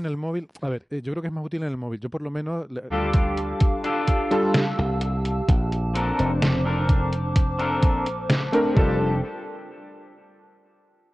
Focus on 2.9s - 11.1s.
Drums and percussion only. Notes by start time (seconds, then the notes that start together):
3.14 kick, closed hi-hat
3.37 closed hi-hat
3.60 kick, closed hi-hat
3.84 closed hi-hat
4.07 kick, closed hi-hat
4.31 closed hi-hat
4.54 snare, closed hi-hat
5.01 closed hi-hat
5.25 closed hi-hat
5.48 kick, closed hi-hat
5.72 closed hi-hat
5.95 closed hi-hat
6.19 closed hi-hat
6.42 snare, closed hi-hat
6.89 kick, closed hi-hat
7.13 closed hi-hat
7.36 kick, closed hi-hat
7.60 closed hi-hat
7.83 kick, closed hi-hat
8.06 closed hi-hat
8.29 snare, closed hi-hat
8.53 closed hi-hat
8.77 kick